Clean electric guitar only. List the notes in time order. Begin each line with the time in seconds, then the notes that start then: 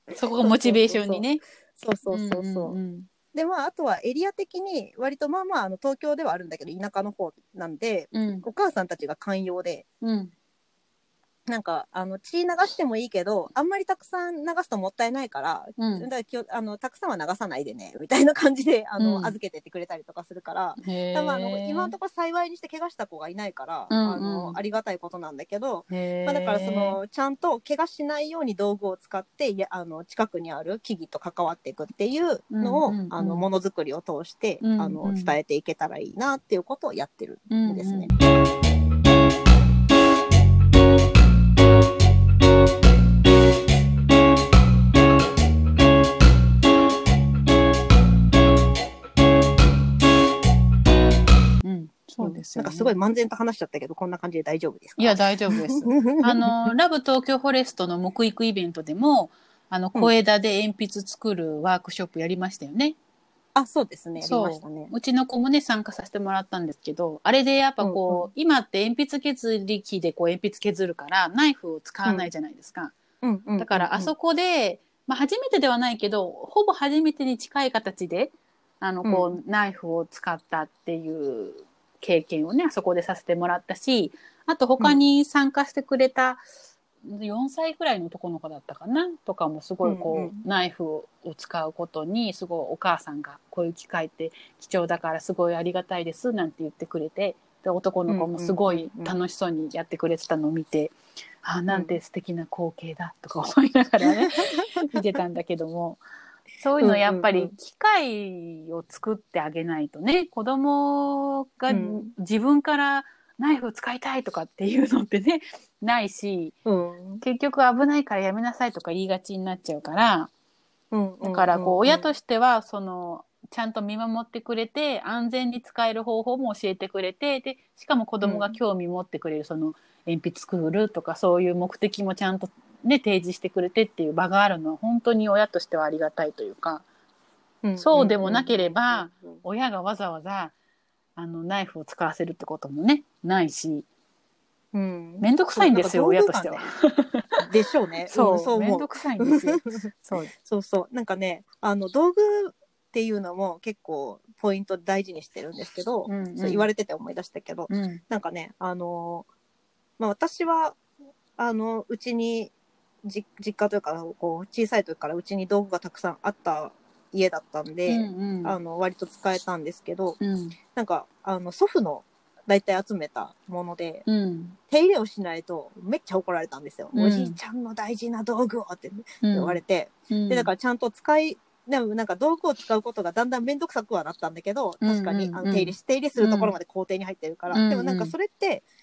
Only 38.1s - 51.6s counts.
38.20 C#4 E4 G#4 C#5
39.05 C#4 E4 G#4 C#5
39.90 C#4 E4 G#4 C#5
40.73 C#4 F#4 A#4 C#5
41.57 C#4 F#4 A#4 C#5
42.41 C#4 F#4 A#4 C#5
43.25 C#4 F#4 A#4 C#5
44.09 C#4 E4 G#4 C#5
44.94 C#4 E4 G#4 C#5
45.78 C#4 E4 G#4 C#5
46.63 C#4 E4 G#4 C#5
46.90 muted clean electric guitar stroke
47.47 C#4 E4 G#4 C#5
48.33 C#4 E4 G#4 C#5
49.17 C#4 E4 G#4 C#5
50.02 C#4 E4 G#4 C#5
50.86 B3 D#4 F#4 B4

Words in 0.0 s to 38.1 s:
そこが モチベーションにね。そうそうそうそう。ん。でまああとはエリア的に割とまあまああの東京ではあるんだけど田舎の方なんでうん。お母さんたちが寛容でうんなんかあの血流してもいいけどあんまりたくさん流すともったいないから、うん。だからきょあのたくさんは流さないでねみたいな感じであの、うん。預けてってくれたりとかするから。へだからまああのー今のところ幸いにして怪我した子がいないから、うんうん。あのありがたいことなんだけど、まあ、だからそのちゃんと怪我しないように道具を使っていやあの近くにある木々と関わっていくっていうのを、うんうんうん。あのものづくりを通して、うんうんあの伝えていけたらいいなっていうことをやってるんですね。